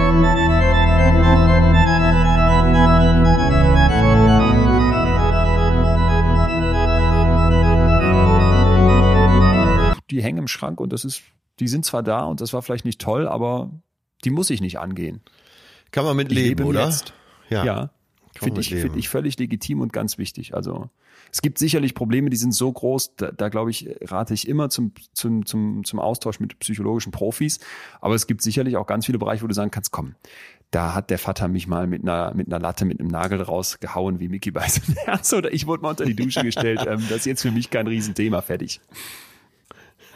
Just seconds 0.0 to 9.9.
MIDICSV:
0, 0, Header, 1, 2, 480
1, 0, Start_track
1, 0, Key_signature, 4, "major"
1, 0, Tempo, 501672
1, 340, Time_signature, 3, 2, 24, 8
1, 3220, Tempo, 517241
1, 6580, Tempo, 505476
1, 9379, End_track
2, 0, Start_track
2, 0, Title_t, "Pipe organ"
2, 0, Program_c, 0, 19
2, 0, Note_on_c, 0, 28, 82
2, 0, Note_on_c, 0, 40, 79
2, 93, Note_on_c, 0, 52, 73
2, 203, Note_off_c, 0, 52, 0
2, 220, Note_on_c, 0, 81, 74
2, 299, Note_off_c, 0, 28, 0
2, 301, Note_off_c, 0, 40, 0
2, 318, Note_off_c, 0, 81, 0
2, 333, Note_on_c, 0, 40, 89
2, 334, Note_on_c, 0, 28, 89
2, 337, Note_on_c, 0, 81, 93
2, 445, Note_off_c, 0, 81, 0
2, 458, Note_on_c, 0, 76, 76
2, 565, Note_off_c, 0, 76, 0
2, 574, Note_on_c, 0, 72, 74
2, 682, Note_off_c, 0, 72, 0
2, 698, Note_on_c, 0, 81, 74
2, 804, Note_off_c, 0, 81, 0
2, 819, Note_on_c, 0, 76, 79
2, 924, Note_off_c, 0, 76, 0
2, 932, Note_on_c, 0, 72, 78
2, 936, Note_on_c, 0, 60, 69
2, 1039, Note_off_c, 0, 72, 0
2, 1042, Note_off_c, 0, 60, 0
2, 1052, Note_on_c, 0, 52, 71
2, 1159, Note_off_c, 0, 52, 0
2, 1168, Note_on_c, 0, 81, 83
2, 1171, Note_on_c, 0, 60, 72
2, 1277, Note_off_c, 0, 81, 0
2, 1278, Note_off_c, 0, 60, 0
2, 1286, Note_on_c, 0, 76, 84
2, 1396, Note_off_c, 0, 76, 0
2, 1402, Note_on_c, 0, 72, 74
2, 1514, Note_off_c, 0, 72, 0
2, 1530, Note_on_c, 0, 52, 70
2, 1639, Note_off_c, 0, 52, 0
2, 1659, Note_on_c, 0, 81, 77
2, 1732, Note_off_c, 0, 28, 0
2, 1732, Note_off_c, 0, 40, 0
2, 1759, Note_off_c, 0, 81, 0
2, 1775, Note_on_c, 0, 40, 90
2, 1778, Note_on_c, 0, 80, 98
2, 1779, Note_on_c, 0, 28, 98
2, 1884, Note_off_c, 0, 80, 0
2, 1899, Note_on_c, 0, 76, 82
2, 2005, Note_off_c, 0, 76, 0
2, 2017, Note_on_c, 0, 71, 83
2, 2124, Note_off_c, 0, 71, 0
2, 2140, Note_on_c, 0, 80, 83
2, 2246, Note_off_c, 0, 80, 0
2, 2263, Note_on_c, 0, 76, 83
2, 2368, Note_off_c, 0, 76, 0
2, 2373, Note_on_c, 0, 59, 79
2, 2376, Note_on_c, 0, 71, 90
2, 2482, Note_off_c, 0, 59, 0
2, 2484, Note_off_c, 0, 71, 0
2, 2497, Note_on_c, 0, 47, 80
2, 2605, Note_off_c, 0, 47, 0
2, 2614, Note_on_c, 0, 80, 82
2, 2620, Note_on_c, 0, 59, 77
2, 2724, Note_off_c, 0, 80, 0
2, 2727, Note_off_c, 0, 59, 0
2, 2735, Note_on_c, 0, 76, 83
2, 2844, Note_off_c, 0, 76, 0
2, 2864, Note_on_c, 0, 71, 82
2, 2970, Note_off_c, 0, 71, 0
2, 2980, Note_on_c, 0, 47, 78
2, 3087, Note_off_c, 0, 47, 0
2, 3103, Note_on_c, 0, 80, 78
2, 3183, Note_off_c, 0, 40, 0
2, 3185, Note_off_c, 0, 28, 0
2, 3204, Note_off_c, 0, 80, 0
2, 3225, Note_on_c, 0, 80, 117
2, 3226, Note_on_c, 0, 25, 88
2, 3230, Note_on_c, 0, 37, 81
2, 3328, Note_off_c, 0, 80, 0
2, 3344, Note_on_c, 0, 76, 86
2, 3447, Note_off_c, 0, 76, 0
2, 3460, Note_on_c, 0, 71, 76
2, 3565, Note_off_c, 0, 71, 0
2, 3578, Note_on_c, 0, 80, 68
2, 3678, Note_off_c, 0, 80, 0
2, 3683, Note_off_c, 0, 25, 0
2, 3685, Note_off_c, 0, 37, 0
2, 3701, Note_on_c, 0, 33, 87
2, 3702, Note_on_c, 0, 45, 88
2, 3703, Note_on_c, 0, 78, 100
2, 3806, Note_off_c, 0, 78, 0
2, 3826, Note_on_c, 0, 73, 80
2, 3928, Note_off_c, 0, 73, 0
2, 3941, Note_on_c, 0, 69, 68
2, 4046, Note_off_c, 0, 69, 0
2, 4058, Note_on_c, 0, 78, 74
2, 4160, Note_off_c, 0, 78, 0
2, 4165, Note_off_c, 0, 33, 0
2, 4165, Note_off_c, 0, 45, 0
2, 4170, Note_on_c, 0, 75, 97
2, 4171, Note_on_c, 0, 35, 81
2, 4172, Note_on_c, 0, 47, 75
2, 4281, Note_off_c, 0, 75, 0
2, 4297, Note_on_c, 0, 71, 66
2, 4405, Note_off_c, 0, 71, 0
2, 4422, Note_on_c, 0, 66, 56
2, 4528, Note_off_c, 0, 66, 0
2, 4535, Note_on_c, 0, 75, 55
2, 4640, Note_off_c, 0, 75, 0
2, 4643, Note_off_c, 0, 35, 0
2, 4643, Note_off_c, 0, 47, 0
2, 4658, Note_on_c, 0, 76, 88
2, 4662, Note_on_c, 0, 28, 73
2, 4662, Note_on_c, 0, 40, 73
2, 4767, Note_off_c, 0, 76, 0
2, 4774, Note_on_c, 0, 71, 65
2, 4885, Note_off_c, 0, 71, 0
2, 4897, Note_on_c, 0, 68, 62
2, 5007, Note_off_c, 0, 68, 0
2, 5032, Note_on_c, 0, 76, 60
2, 5136, Note_off_c, 0, 76, 0
2, 5141, Note_on_c, 0, 71, 64
2, 5249, Note_off_c, 0, 71, 0
2, 5262, Note_on_c, 0, 68, 58
2, 5370, Note_off_c, 0, 68, 0
2, 5383, Note_on_c, 0, 47, 56
2, 5490, Note_off_c, 0, 47, 0
2, 5513, Note_on_c, 0, 76, 64
2, 5617, Note_off_c, 0, 76, 0
2, 5628, Note_on_c, 0, 71, 58
2, 5734, Note_off_c, 0, 71, 0
2, 5740, Note_on_c, 0, 68, 57
2, 5850, Note_off_c, 0, 68, 0
2, 5868, Note_on_c, 0, 47, 58
2, 5974, Note_off_c, 0, 47, 0
2, 5988, Note_on_c, 0, 76, 51
2, 6069, Note_off_c, 0, 28, 0
2, 6069, Note_off_c, 0, 40, 0
2, 6085, Note_off_c, 0, 76, 0
2, 6100, Note_on_c, 0, 40, 74
2, 6103, Note_on_c, 0, 28, 66
2, 6104, Note_on_c, 0, 76, 88
2, 6210, Note_off_c, 0, 76, 0
2, 6222, Note_on_c, 0, 71, 71
2, 6329, Note_off_c, 0, 71, 0
2, 6342, Note_on_c, 0, 68, 60
2, 6448, Note_off_c, 0, 68, 0
2, 6463, Note_on_c, 0, 76, 61
2, 6568, Note_off_c, 0, 76, 0
2, 6573, Note_on_c, 0, 71, 72
2, 6684, Note_off_c, 0, 71, 0
2, 6693, Note_on_c, 0, 68, 66
2, 6805, Note_off_c, 0, 68, 0
2, 6816, Note_on_c, 0, 47, 56
2, 6927, Note_off_c, 0, 47, 0
2, 6940, Note_on_c, 0, 76, 69
2, 7049, Note_off_c, 0, 76, 0
2, 7067, Note_on_c, 0, 71, 60
2, 7173, Note_off_c, 0, 71, 0
2, 7185, Note_on_c, 0, 68, 70
2, 7293, Note_off_c, 0, 68, 0
2, 7302, Note_on_c, 0, 47, 58
2, 7411, Note_off_c, 0, 47, 0
2, 7419, Note_on_c, 0, 76, 67
2, 7506, Note_off_c, 0, 40, 0
2, 7508, Note_off_c, 0, 28, 0
2, 7524, Note_off_c, 0, 76, 0
2, 7536, Note_on_c, 0, 30, 84
2, 7538, Note_on_c, 0, 42, 86
2, 7540, Note_on_c, 0, 75, 90
2, 7650, Note_off_c, 0, 75, 0
2, 7662, Note_on_c, 0, 71, 82
2, 7771, Note_off_c, 0, 71, 0
2, 7784, Note_on_c, 0, 69, 63
2, 7892, Note_off_c, 0, 69, 0
2, 7914, Note_on_c, 0, 75, 67
2, 8017, Note_off_c, 0, 75, 0
2, 8024, Note_on_c, 0, 71, 68
2, 8025, Note_on_c, 0, 59, 67
2, 8132, Note_off_c, 0, 59, 0
2, 8132, Note_off_c, 0, 71, 0
2, 8144, Note_on_c, 0, 69, 75
2, 8251, Note_off_c, 0, 69, 0
2, 8260, Note_on_c, 0, 54, 67
2, 8369, Note_off_c, 0, 54, 0
2, 8375, Note_on_c, 0, 75, 76
2, 8378, Note_on_c, 0, 59, 64
2, 8486, Note_off_c, 0, 75, 0
2, 8488, Note_off_c, 0, 59, 0
2, 8507, Note_on_c, 0, 71, 76
2, 8613, Note_off_c, 0, 71, 0
2, 8623, Note_on_c, 0, 69, 75
2, 8730, Note_off_c, 0, 69, 0
2, 8747, Note_on_c, 0, 59, 70
2, 8749, Note_on_c, 0, 54, 70
2, 8852, Note_off_c, 0, 59, 0
2, 8853, Note_off_c, 0, 54, 0
2, 8876, Note_on_c, 0, 75, 74
2, 8938, Note_off_c, 0, 30, 0
2, 8940, Note_off_c, 0, 42, 0
2, 8972, Note_off_c, 0, 75, 0
2, 8988, Note_on_c, 0, 28, 86
2, 8989, Note_on_c, 0, 76, 110
2, 8992, Note_on_c, 0, 40, 95
2, 9093, Note_off_c, 0, 76, 0
2, 9101, Note_on_c, 0, 71, 80
2, 9208, Note_off_c, 0, 71, 0
2, 9226, Note_on_c, 0, 68, 74
2, 9330, Note_off_c, 0, 68, 0
2, 9343, Note_on_c, 0, 76, 79
2, 9379, Note_off_c, 0, 28, 0
2, 9379, Note_off_c, 0, 40, 0
2, 9379, Note_off_c, 0, 76, 0
2, 9379, End_track
0, 0, End_of_file